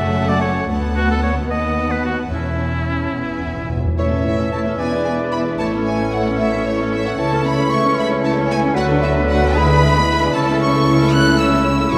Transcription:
Already playing: F#1 F#2 A3 C#4 E5 F#5 A5
0.29 D5
0.41 C#5
0.68 D2 B3 F#5 A5
0.96 F#4
1.11 A4
1.23 C#5
1.48 D#2 B3 D#5 F#5 A5
1.91 B4
2.05 F#4
2.31 E1 E2 C#4 E4 E5 A5
3.14 E1 E2 B3 E5 G#5
3.23 E2
3.30 E2
3.39 E2
3.47 E2
3.55 E2
3.62 E2
3.69 E2
3.77 E2
3.85 E2
3.97 A1 A2 E3 A3 C#4 E4 C#5 E5
4.10 C#4 A4 E5
4.24 A3 E4 C#5 E5
4.38 C#4 A4 E5
4.52 A3 E4 C#5 A5
4.66 C#4 A4 E5
4.78 E1 E2 B3 D4 E4 G#4 B4 D5 E5 G#5
4.92 D4 G#4 B4 D5
5.04 B3 E4 G#4 E5 G#5
5.20 D4 G#4 B4 D5
5.32 B3 E4 G#4 E5 B5
5.45 D4 G#4 B4 D5
5.58 A1 A2 A3 C#4 E4 A4 C#5 E5 A5
5.74 C#4 A4 C#5
5.85 A3 E4 C#5 E5 G#5
6.00 C#4 A4 C#5
6.11 A3 E4 C#5 E5 F#5
6.25 C#4 A4 C#5
6.37 A3 E4 C#5 E5
6.52 C#4 A4 C#5
6.65 A3 E4 C#5 E5
6.79 C#4 A4 C#5
6.92 A3 E4 C#5 E5
7.05 C#4 A4 C#5 F#5
7.18 C#2 C#3 E3 A3 E4 C#5 E5 A5
7.32 C#4 A4 C#5
7.44 A3 E4 C#5 E5 B5
7.58 C#4 A4 C#5
7.69 A3 E4 C#5 E5 C#6
7.84 C#4 A4 C#5
7.95 E4 C#5 E5 B5
7.99 A3 B5
8.11 C#4 A4 C#5
8.21 A3 E4 C#5 E5 A5
8.35 C#4 A4 C#5
8.47 A3 E4 C#5 E5 G#5
8.60 A4 C#5
8.65 C#4
8.72 D2 D3 F#3 F#4 A4 B4 D5 F#5
8.77 A3 F#4 F#5
8.88 B3 D4 A4 B4
9.01 A3 F#4 B4 D5 E5
9.14 B3 D4 A4 B4
9.28 A3 F#4 B4 D5 F#5
9.42 B3 D4 A4 B4
9.55 E3 G#3 E4 G#4 B4 E5 B5
9.70 B3 D4 G#4 D5
9.82 G#3 E4 B4 E5
9.95 B3 D4 G#4 D5
10.09 G#3 E4 B4 E5
10.23 B3 D4 G#4 D5
10.33 C#2 C#3 A3 C#4 E4 A4 C#5 A5
10.47 A3 C#4 A4 E5
10.60 C#4 E4 C#5 C#6
10.72 A3 C#4 A4 E5
10.86 C#4 E4 C#5
10.99 A3 C#4 A4 E5
11.12 C#4 E4 C#5 F#6
11.25 A3 C#4 A4 E5
11.39 C#4 E4 C#5 E6
11.52 A3 C#4 A4 E5
11.65 C#4 E4 C#5
11.78 A3 C#4 A4 E5
11.90 F#1 F#2 F#3 A#3 E4 A#4 C#5 C#6

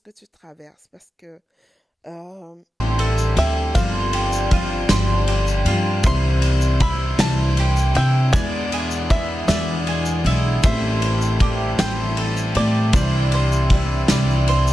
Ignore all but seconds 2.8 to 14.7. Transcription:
Already playing: A1 A2 E3 G3 A3 C4 E4 G4 A4 C5 E5 G5
2.99 A4, ride
3.18 shaker
3.37 D2 G3 C4 G4 E5, ride
3.75 G1 G2 D3 F3 G3 C4 D4 F4 G4 C5 D5 F5, kick, ride, shaker
4.13 G4, ride
4.32 shaker
4.51 F3 C4 D4 F4 G4, kick, ride, shaker
4.89 G1 G2 D3 F3 C4 D4 G4 C5, snare, ride, shaker
5.28 G4, ride
5.47 shaker
5.65 G2 D4 F4 G4, ride
5.69 F3 C4
6.03 C2 C3 E3 G3 C4 E4 C5 E5 C6, kick, ride, shaker
6.07 G3 C4 E4
6.42 ride, shaker
6.61 shaker
6.80 E4 B5, kick, ride
7.18 C2 C3 E3 G3 C4 E4 C5 A5, snare, ride, shaker
7.57 G4, ride
7.76 shaker
7.94 C3 G3 C4 E4 G5, ride
8.32 E2 B2 E3 G#3 B3 D4 E4 G#4 B4 D5 E5 G#5, kick, ride, shaker
8.72 G#4, ride, shaker
8.91 shaker
9.10 E3 G#3 D4 E4 E5, kick, ride
9.48 E2 B2 E3 G#3 D4 E4 D5 E5, snare, ride, shaker
9.87 G#4, ride
10.05 shaker
10.24 B1 E3 G#3 D4 E4, ride
10.63 A1 A2 E3 G3 A3 C4 E4 G4 A4 C5 E5, kick, ride, shaker
11.02 ride, shaker
11.22 shaker
11.39 E3 G3 C4 E4 G4, kick, ride
11.78 A1 A2 E3 G3 C4 E4 C5 G5, snare, ride, shaker
12.17 A4, ride
12.37 shaker
12.55 A2 G3 C4 E4 G4 D5, ride
12.93 C2 C3 E3 G3 C4 D4 E4 C5 D5 E5, kick, ride, shaker
13.32 C5, ride
13.52 shaker
13.70 E3 G3 D4 E4, kick, ride
13.74 E4
14.08 C2 C3 E3 G3 D4 E4 D5, snare, ride, shaker
14.30 shaker
14.48 C5, ride, shaker
14.67 shaker

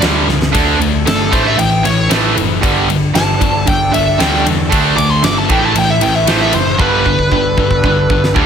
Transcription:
0.02 D2 G2 D3 G3, snare, ride
0.28 C#2 G2 D3, snare
0.42 snare
0.53 D2 D3 A3 D4 A4 E5, kick, ride
0.80 D2 D3 A3, ride
1.06 G1 D3 A3 A4, snare, ride
1.32 A1 A2 E3 A3 E4 B4 C5, kick, ride
1.47 E5
1.58 A1 A2 E3 G5, ride
1.84 A1 A2 E3 C#5, ride
2.10 A1 A2 E3 A3, snare, ride
2.37 F#1 A2 E3, ride
2.61 G1 G2 D3 G3 D4 A4, kick, ride
2.65 G3
2.89 G2 D3, ride
3.15 G1 G2 D3 A5, snare, ride
3.41 G1 G2 D3, kick, ride
3.67 G1 G2 D3 G5, kick, ride
3.93 G1 G2 D3 E5, ride
4.19 D2 G2 D3 G3 G5, snare, ride
4.34 snare
4.46 E2 G2 D3, ride
4.72 D2 D3 A3 D4 E5, kick, ride
4.96 D2 D3 A3 D6, ride
5.10 C6
5.24 G1 D3 A3 D6, snare, ride
5.38 A5
5.50 A1 A2 E3 A3 E4 B4 G5, kick, ride
5.65 A5
5.76 A1 A2 E3 G5, ride
5.90 E5
6.01 A1 A2 E3 G5, ride
6.15 E5
6.27 A1 A2 E3 A3 C5, snare, ride
6.41 E5, snare
6.53 F#1 A2 E3 C5, ride
6.79 G1 G2 D3 G3 D4 A4 B4, kick
7.06 G2 D3, kick
7.19 kick
7.32 G1 G2 D3, kick
7.58 G1 G2 D3, kick
7.71 kick
7.84 G1 G2 D3, kick
8.10 G1 G2 D3, kick
8.24 snare
8.36 D2 G2 D3 G3, kick

